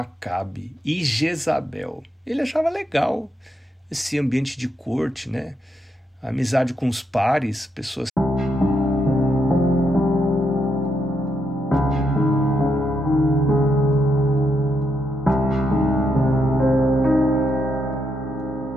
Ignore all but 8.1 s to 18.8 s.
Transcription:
\new Staff \with { instrumentName = "Grand piano" } { \clef bass \time 4/4 \key c \phrygian \tempo 4 = 68 c,8 g,8 c8 f8 g2 | des,8 aes,8 des8 ees8 aes2 | c,8 aes,8 c8 c'8 ees'2 | }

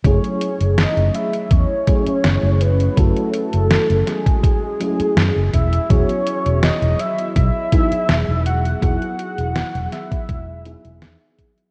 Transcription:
<<
  \new Staff \with { instrumentName = "Soft synth lead" } { \time 4/4 \key fis \dorian \tempo 4 = 82 cis''4 dis''8 e''8 cis''4. b'8 | a'4. gis'2 e''8 | cis''4 dis''8 e''8 e''4. fis''8 | fis''4. e''2 r8 | }
  \new Staff \with { instrumentName = "FM electric piano" } { \time 4/4 \key fis \dorian <fis a cis' e' gis'>2~ <fis a cis' e' gis'>8 <fis a cis' e' gis'>8 r4 | <fis a cis' e' fis'>2~ <fis a cis' e' fis'>8 <fis a cis' e' gis'>8 r4 | <fis b e' fis' gis'>2~ <fis b e' fis' gis'>8 <fis b dis' e' gis'>8 r4 | <fis b e' fis' gis'>2~ <fis b e' fis' gis'>8 <fis b dis' e' gis'>8 r4 | }
  \new Staff \with { instrumentName = "Fretless electric bass" } { \clef bass \time 4/4 \key fis \dorian fis,,16 r8 fis,,16 r16 fis,,16 r8 e,16 r8. fis,,16 fis,,8 r16 | fis,,16 r8 fis,,16 r16 fis,,16 r4. fis,16 fis,,16 e,,16 r16 | e,,16 r8 e,,16 r16 e,,16 r8 b,,16 r8. e,,16 e,,8 r16 | e,,16 r8 e,,16 r16 e,,16 r8 e,,8 r16 e,,16 e,16 r8. | }
  \new DrumStaff \with { instrumentName = "Drums" } \drummode { \time 4/4 <hh bd>16 hh16 hh16 hh16 <hh sn>16 hh16 hh16 hh16 <hh bd>8 <hh bd>16 hh16 <hh sn>8 hh16 hh16 | <hh bd>16 hh16 hh16 hh16 <hh sn>16 hh16 <hh sn>16 <hh bd>16 <hh bd>8 hh16 hh16 <hh sn>8 <hh bd>16 hh16 | <hh bd>16 hh16 hh16 hh16 <hh sn>16 hh16 hh16 hh16 <hh bd>8 <hh bd>16 hh16 <hh sn>8 hh16 hh16 | <hh bd>16 hh16 hh16 hh16 <hh sn>16 hh16 <hh sn>16 <hh bd>16 <hh bd>8 hh16 hh16 <hh sn>8 <hh bd>16 hh16 | }
>>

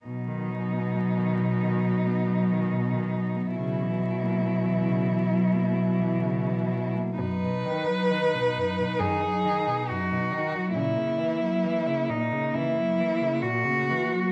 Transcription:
<<
  \new Staff \with { instrumentName = "Cello" } { \time 4/4 \key b \major \tempo 4 = 67 dis'1 | e'1 | b'2 gis'4 fis'4 | e'4. dis'8 e'4 fis'4 | }
  \new Staff \with { instrumentName = "Cello" } { \clef bass \time 4/4 \key b \major b,16 dis16 fis16 b16 fis16 dis16 b,16 dis16 fis16 b16 fis16 dis16 b,16 dis16 fis16 b16 | cis16 e16 fis16 ais16 fis16 e16 cis16 e16 fis16 ais16 fis16 e16 cis16 e16 fis16 ais16 | dis'1 | ais1 | }
  \new Staff \with { instrumentName = "Cello" } { \clef bass \time 4/4 \key b \major fis1 | fis2.~ fis8. r16 | fis,16 b,16 dis16 fis16 dis16 b,16 fis,16 b,16 dis16 fis16 dis16 b,16 fis,16 b,16 dis16 fis16 | ais,16 cis16 e16 fis16 e16 cis16 ais,16 cis16 e16 fis16 e16 cis16 ais,16 cis16 e16 fis16 | }
  \new Staff \with { instrumentName = "Cello" } { \clef bass \time 4/4 \key b \major b,1 | b,1 | b,4 r4 fis,4 r4 | cis4 r4 cis4 r4 | }
>>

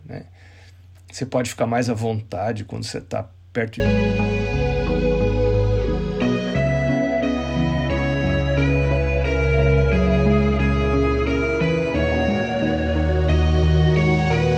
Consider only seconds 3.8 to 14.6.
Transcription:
<<
  \new Staff \with { instrumentName = "Lead electric guitar" } { \time 4/4 \key cis \dorian \tempo 4 = 89 b'2. r8 dis''8 | e''4 dis''4 cis''4 b'4 | ais'4 gis'4 gis'4 ais'8 b'8 | cis''2 dis''4 cis''8 b'8 | }
  \new Staff \with { instrumentName = "String machine" } { \time 4/4 \key cis \dorian << { <fis gis'>1 | <cis e'>1~ | <cis e'>1 | <dis fis'>1 | } \\ { b1 | b1 | ais,1~ | ais,1 | } >> }
  \new Staff \with { instrumentName = "Synth arpeggio sound" } { \clef bass \time 4/4 \key cis \dorian gis,8 gis,8 cis,8 dis,8 gis,8 gis,8 dis,8 b,8 | cis,8 cis8 cis8 e,8 cis,8 fis,8 cis8 cis8 | cis,8 cis,8 fis,8 gis,8 cis,8 cis8 cis8 e,8 | dis,8 gis,8 dis8 dis8 dis,8 dis,8 gis,8 ais,8 | }
  \new Staff \with { instrumentName = "Synth drone" } { \clef bass \time 4/4 \key cis \dorian gis,,1 | cis,1~ | cis,1 | dis,1 | }
>>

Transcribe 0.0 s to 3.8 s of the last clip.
né? Você pode ficar mais à vontade quando você está perto